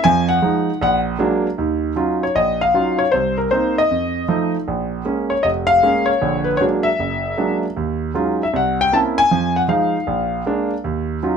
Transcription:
grand piano
0.04 F2 F3 G#5
0.29 F#5
0.42 F3 G#3 D#4
0.81 A#1 F#5
1.19 F#3 G#3 A#3 D4
1.58 D#2 D#3
1.96 F#3 C#4 D#4 F4
2.23 C#5
2.35 A#1 D#5
2.61 F5
2.74 F#3 C#4 D#4 F4
2.99 C#5
3.12 C2 C5
3.38 A#4
3.51 A#3 C4 D#4 C5
3.78 D#5
3.91 F2
4.28 F3 A3 D#4
4.68 A#1
5.05 G#3 A#3 C#4
5.30 C#5
5.43 F1 D#5
5.67 F5
5.83 G#3 A#3 C#4
6.06 C#5
6.22 A#1 D3
6.44 B4
6.57 F#3 G#3 A#3 C#5
6.61 D4
6.83 E5
6.99 F#1
7.37 F#3 G#3 A#3 D4
7.77 D#2
8.14 F#3 G#3 C#4 D#4 F4
8.43 E5
8.53 C2 F#5
8.81 G5
8.92 A#3 C4 C#4 E4 A5
9.18 G#5
9.31 F2 F3
9.56 F#5
9.68 F3 G#3 D#4 F5
10.07 A#1
10.46 G#3 A#3 D4
10.84 D#2
11.23 F#3 C#4 D#4 F4

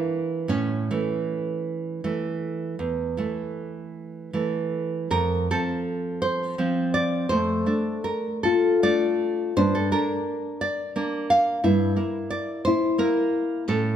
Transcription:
nylon-string guitar
Already playing: E3 A#3 D4 E4
0.48 A2 C#4
0.91 E3 A3
2.04 E3 A3
2.79 E2
3.17 E3 A3
4.33 E3 A3
5.11 F2 A#4
5.51 F3 C4 A4
6.22 C5
6.58 F3 C4
6.94 D5
7.29 F2 A3 C5
7.66 A3 D4
8.04 A#4
8.43 F4 A4
8.83 A3 D4 D5
9.57 G2 D4 C5
9.75 A4
9.92 A#3 D4 A#4
10.61 D5
10.96 A#3 D4
11.30 F5
11.64 G2 E4 E5
11.96 A#3 E4
12.30 D5
12.65 E4 C5
12.98 A#3 E4 A#4
13.68 A2 C#4 A4

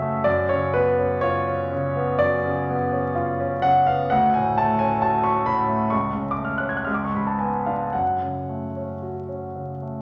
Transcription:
grand piano
Already playing: F#2 C#3 A3 C#4 F#4 E5 F#5
0.02 A3
0.24 F#2 D5
0.49 C#3 C#5
0.74 B3 B4
0.99 C#4
1.21 F4 C#5
1.47 C#4
1.72 C#3
1.96 B3
2.19 F#2 D5
2.46 C#3
2.70 B3
2.92 C#4
3.15 F4
3.40 C#4
3.62 C#3 F#5
3.86 B3 F5
4.10 D2 F#5
4.34 A2 G#5
4.58 A3 A5
4.79 C#4 G#5
5.02 F#4 A5
5.24 C#4 C#6
5.46 A2 B5
5.69 A3
5.90 C#2 C#6
6.15 C#3
6.31 D6
6.37 A3
6.45 F6
6.58 C#4 F#6
6.69 G#6
6.77 F#6
6.85 C#2 F6
6.94 D6
7.05 C#6
7.14 G#2 B5
7.27 A5
7.39 B3 G#5
7.66 D4 F5
7.93 F#2 F#5
8.22 C#3
8.49 A3
8.76 C#4
9.02 F#4
9.29 C#4
9.56 C#3
9.82 A3

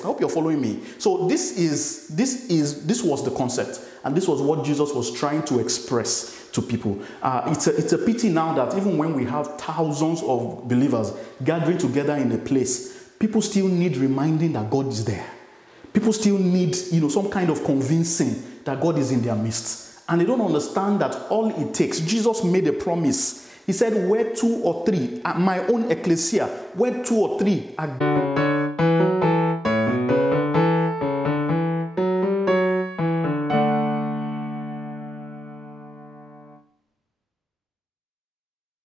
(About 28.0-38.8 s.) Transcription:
grand piano
Already playing: D3 F#4
28.15 C#3
28.36 D3 C#5
28.79 E3 B4
29.00 F#3
29.22 E3 A4
29.65 A2 C#5
29.87 B2
30.09 C#3 B4
30.32 D3
30.54 E3 A4
31.01 C#3
31.25 D3
31.49 E3
31.97 F#3
32.22 G3
32.47 F#3 C#5
32.98 E3
33.24 D3
33.50 D3 A3 D4 F#5

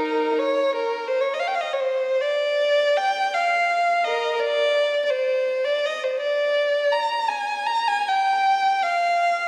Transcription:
violin
Already playing: D#4 A#4
0.38 C#5
0.75 A#4
1.07 C5
1.20 C#5
1.34 D#5
1.39 F5
1.47 G5
1.54 F5
1.61 D#5
1.73 C#5
1.80 C5
2.21 D5
2.97 G5
3.34 F5
4.04 A#4 D#5
4.39 D5
5.05 D5
5.10 C5
5.64 D5
5.86 D#5
6.04 C5
6.20 D5
6.92 A#5
7.28 G#5
7.66 A#5
7.88 G#5
8.08 G5
8.83 F5

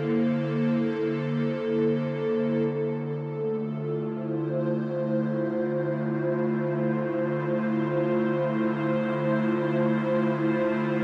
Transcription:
analog synth pad
Already playing: D3 A#3 E4 A4 C5
2.68 D3
3.27 A3
3.56 F4
3.74 E4
4.12 C5

